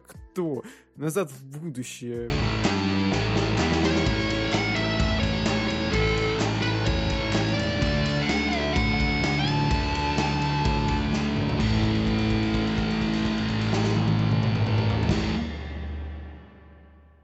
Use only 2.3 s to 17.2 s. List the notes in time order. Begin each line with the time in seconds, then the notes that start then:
Already playing: D3 A3 D4
2.31 snare
2.40 A1 A2 E3 A3
2.64 G2 G3 D4 G4, snare, clap, open hi-hat
3.11 A1 A2 E3 A3, snare
3.36 snare
3.58 E2 E3 B3 E4, snare, clap
3.72 snare
3.83 C#5, snare
3.96 snare
4.05 A1 A2 E3, kick, ride
4.10 A3
4.18 snare
4.30 ride
4.52 A1 F#5, snare, clap, ride
4.74 A1 E5, ride
4.99 E2, kick, ride
5.19 A1 C#5, kick, ride
5.46 A1, snare, clap, ride
5.68 E1 C#5, ride
5.91 A1 A2 E3 A4, kick, ride
5.95 A3
6.06 snare
6.18 ride
6.39 A1, snare, clap, ride
6.62 A1 B4, ride
6.85 E2 C#5, kick, ride
7.10 A1, kick, ride
7.32 A1, snare, clap, ride
7.47 snare
7.53 E1 D5
7.59 ride
7.80 D2 D3 A3 D4, kick, ride
8.06 ride
8.22 F#5
8.27 D2, snare, ride
8.49 D2 E5
8.53 ride
8.73 A2 F#5, kick, ride
8.93 F#5
9.00 D2, kick, ride
9.21 D2, snare, ride
9.39 A5
9.44 A1, ride
9.69 D2 D3 A3, kick, ride
9.74 D4
9.95 ride
10.15 D2, snare, ride
10.40 D2, ride
10.65 A2, kick, ride
10.88 D2, kick, ride
11.11 D2, snare
11.34 A1, mid tom
11.49 floor tom
11.59 A1 A2 E3 A3, kick, crash
11.83 kick, crash
11.95 crash
12.07 kick, crash
12.18 crash
12.30 kick, crash
12.43 crash
12.54 kick, crash
12.67 crash
12.78 kick, crash
12.91 crash
13.01 kick, crash
13.13 crash
13.25 kick, crash
13.38 crash
13.49 kick, crash
13.61 crash
13.73 snare
13.84 snare
13.96 high tom
14.08 high tom
14.19 high tom
14.31 mid tom
14.43 mid tom
14.55 mid tom
14.66 mid tom
14.78 mid tom
14.90 floor tom
15.03 floor tom
15.09 A1 A2 E3 A3, kick, snare, crash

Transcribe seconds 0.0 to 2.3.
Кто, Назад в будущее,